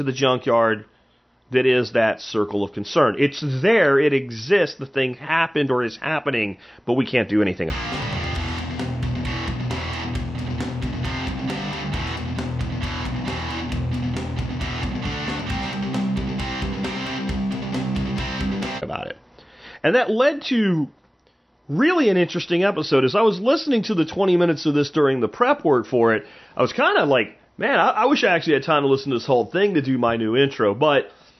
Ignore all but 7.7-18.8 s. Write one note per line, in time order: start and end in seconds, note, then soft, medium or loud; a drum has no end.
7.70 7.91 A#1 medium
7.70 7.92 A#2 medium
7.70 7.92 F3 loud
7.70 7.93 A#3 loud
7.92 8.13 G1 medium
7.92 8.13 G2 medium
7.92 8.14 D3 medium
7.92 8.14 G3 loud
7.92 snare medium
8.02 high tom medium
8.13 8.36 F1 medium
8.13 8.36 F2 medium
8.13 8.36 C3 medium
8.13 8.37 F3 loud
8.13 mid tom loud
8.24 floor tom medium
8.35 8.57 E1 medium
8.35 8.57 E2 medium
8.35 8.58 B2 medium
8.35 8.58 E3 medium
8.35 kick loud
8.35 crash loud
8.47 snare soft
8.58 8.79 E1 medium
8.58 8.69 E2 medium
8.58 8.69 B2 medium
8.58 ride medium
8.71 8.80 E2 medium
8.71 8.80 B2 medium
8.79 9.01 E1 loud
8.79 9.01 E2 medium
8.79 9.01 B2 medium
8.79 snare loud
8.79 ride medium
9.02 9.23 E1 medium
9.02 9.15 E2 medium
9.02 9.14 B2 medium
9.02 kick medium
9.02 ride medium
9.15 9.25 E2 medium
9.15 9.26 B2 medium
9.25 9.46 E1 medium
9.25 9.47 E2 medium
9.25 9.47 B2 loud
9.25 9.48 E3 loud
9.25 kick medium
9.25 ride medium
9.48 9.68 B1 medium
9.48 9.59 E2 medium
9.48 9.59 B2 medium
9.48 kick medium
9.48 ride medium
9.60 9.69 E2 medium
9.60 9.70 B2 medium
9.69 9.90 E1 medium
9.69 9.91 E2 medium
9.69 9.92 B2 medium
9.69 9.92 E3 loud
9.69 snare loud
9.69 ride medium
9.92 10.13 E2 medium
9.92 10.02 E2 medium
9.92 10.03 B2 loud
9.92 10.03 E3 loud
9.92 ride medium
10.05 10.14 E2 medium
10.05 10.15 B2 medium
10.15 10.36 E1 loud
10.15 10.35 E2 medium
10.15 10.35 B2 medium
10.15 kick loud
10.15 ride loud
10.37 10.58 E1 medium
10.37 10.49 E2 medium
10.37 10.49 B2 medium
10.37 ride medium
10.50 10.60 E2 medium
10.50 10.60 B2 medium
10.59 10.80 E1 loud
10.59 10.80 E2 medium
10.59 10.81 B2 medium
10.59 snare loud
10.59 ride medium
10.82 11.03 E1 medium
10.82 10.94 E2 medium
10.82 10.93 B2 medium
10.82 kick medium
10.82 ride medium
10.95 11.04 E2 medium
10.95 11.05 B2 medium
11.05 11.25 F1 medium
11.05 11.25 F2 medium
11.05 11.26 C3 medium
11.05 11.26 F3 loud
11.05 kick medium
11.05 ride medium
11.27 11.47 C2 medium
11.27 11.39 F2 medium
11.27 11.38 C3 medium
11.27 kick medium
11.27 ride medium
11.39 11.49 F2 medium
11.39 11.49 C3 medium
11.48 11.69 G1 medium
11.48 11.70 G2 medium
11.48 11.70 D3 medium
11.48 11.71 G3 loud
11.48 snare loud
11.48 ride loud
11.70 11.91 D2 medium
11.70 11.81 G2 medium
11.70 11.82 D3 medium
11.70 11.82 G3 loud
11.70 ride medium
11.83 11.93 G2 medium
11.83 11.94 D3 medium
11.93 12.14 E1 loud
11.93 12.14 E2 medium
11.93 12.15 B2 loud
11.93 12.15 E3 loud
11.93 kick loud
11.93 ride medium
12.06 snare soft
12.15 12.36 E1 medium
12.15 12.27 E2 medium
12.15 12.26 B2 medium
12.15 ride medium
12.27 12.38 E2 medium
12.27 12.38 B2 medium
12.37 12.58 E1 loud
12.37 12.58 E2 medium
12.37 12.59 B2 medium
12.37 snare medium
12.37 ride medium
12.61 12.81 E1 medium
12.61 12.71 E2 medium
12.61 12.71 B2 medium
12.61 kick medium
12.61 ride medium
12.72 12.81 E2 medium
12.72 12.82 B2 medium
12.83 13.04 E1 medium
12.83 13.04 E2 loud
12.83 13.04 B2 medium
12.83 13.04 E3 loud
12.83 kick medium
12.83 ride loud
13.05 13.25 B1 medium
13.05 13.15 E2 medium
13.05 13.15 B2 medium
13.05 kick medium
13.05 ride medium
13.16 13.26 E2 medium
13.16 13.27 B2 medium
13.26 13.47 E1 medium
13.26 13.48 E2 medium
13.26 13.48 B2 loud
13.26 13.49 E3 loud
13.26 snare loud
13.26 ride medium
13.49 13.70 E2 medium
13.49 13.59 E2 medium
13.49 13.59 B2 medium
13.49 13.60 E3 medium
13.49 ride medium
13.60 13.71 E2 medium
13.60 13.71 B2 medium
13.72 13.93 E1 loud
13.72 13.92 E2 medium
13.72 13.92 B2 medium
13.72 kick loud
13.72 ride medium
13.93 14.15 E1 medium
13.93 14.03 E2 medium
13.93 14.03 B2 medium
13.93 ride medium
14.04 14.15 E2 medium
14.04 14.15 B2 medium
14.16 14.37 E1 medium
14.16 14.36 E2 medium
14.16 14.36 B2 medium
14.16 snare loud
14.16 ride medium
14.38 14.59 E1 medium
14.38 14.49 E2 medium
14.38 14.49 B2 medium
14.38 kick medium
14.38 ride medium
14.50 14.60 E2 medium
14.50 14.60 B2 medium
14.61 14.82 E1 medium
14.61 14.82 E2 medium
14.61 14.81 B2 loud
14.61 14.83 E3 loud
14.61 kick medium
14.61 ride loud
14.82 15.04 C2 medium
14.82 14.94 E2 medium
14.82 14.94 B2 medium
14.82 kick medium
14.82 ride medium
14.95 15.06 E2 medium
14.95 15.05 B2 medium
15.05 15.26 D2 medium
15.05 15.27 D3 medium
15.05 15.27 A3 medium
15.05 15.27 D4 medium
15.05 kick medium
15.24 15.48 D2 medium
15.24 15.36 D3 medium
15.24 15.36 D4 loud
15.24 snare medium
15.28 15.38 D3 medium
15.28 15.38 A3 loud
15.28 15.39 D4 loud
15.39 15.49 D3 medium
15.39 15.50 A3 medium
15.39 floor tom medium
15.47 15.71 C2 loud
15.47 15.71 C3 medium
15.47 15.69 G3 loud
15.47 kick loud
15.47 ride loud
15.51 15.71 G3 loud
15.51 15.72 C4 loud
15.61 snare soft
15.72 15.93 C2 medium
15.72 15.82 C3 medium
15.72 15.81 G3 medium
15.72 ride medium
15.83 15.93 C3 medium
15.83 15.94 G3 medium
15.94 16.15 C2 medium
15.94 16.15 C3 medium
15.94 16.15 G3 medium
15.94 snare loud
15.94 ride medium
16.17 16.38 C2 medium
16.17 16.28 C3 medium
16.17 16.27 G3 medium
16.17 kick medium
16.17 ride medium
16.29 16.38 C3 medium
16.29 16.38 G3 medium
16.39 16.60 C2 medium
16.39 16.61 C3 medium
16.39 16.61 G3 loud
16.39 16.61 C4 medium
16.39 kick medium
16.39 ride medium
16.62 16.83 G2 medium
16.62 16.72 C3 medium
16.62 16.72 G3 medium
16.62 kick medium
16.62 ride medium
16.73 16.83 C3 medium
16.73 16.84 G3 medium
16.83 17.05 C2 medium
16.83 17.05 C3 medium
16.83 17.05 G3 medium
16.83 17.06 C4 medium
16.83 snare loud
16.83 ride medium
17.06 17.27 C3 medium
17.06 17.16 C3 medium
17.06 17.16 G3 loud
17.06 17.17 C4 medium
17.06 ride medium
17.17 17.28 C3 medium
17.17 17.29 G3 medium
17.29 17.50 C2 loud
17.29 17.49 C3 medium
17.29 17.50 G3 medium
17.29 kick loud
17.29 ride loud
17.51 17.72 C2 medium
17.51 17.62 C3 medium
17.51 17.61 G3 medium
17.51 ride medium
17.63 17.71 C3 medium
17.63 17.71 G3 medium
17.72 17.94 C2 medium
17.72 17.93 C3 medium
17.72 17.93 G3 medium
17.72 snare loud
17.72 ride medium
17.95 18.17 C2 medium
17.95 18.05 C3 medium
17.95 18.05 G3 medium
17.95 kick medium
17.95 ride medium
18.06 18.15 C3 medium
18.06 18.15 G3 medium
18.16 18.39 C2 medium
18.16 18.38 C3 medium
18.16 18.39 G3 loud
18.16 18.39 C4 loud
18.16 kick medium
18.16 ride medium
18.40 18.62 G2 medium
18.40 18.52 C3 medium
18.40 18.51 G3 medium
18.40 kick medium
18.40 ride medium
18.52 18.61 C3 medium
18.52 18.62 G3 medium
18.62 18.82 C2 medium
18.62 18.82 C3 medium
18.62 18.82 G3 loud
18.62 18.82 C4 loud
18.62 snare loud
18.62 ride loud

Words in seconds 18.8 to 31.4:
about it. And that led to really an interesting episode. As I was listening to the 20 minutes of this during the prep work for it, I was kind of like Man, I, I wish I actually had time to listen to this whole thing to do my new intro, but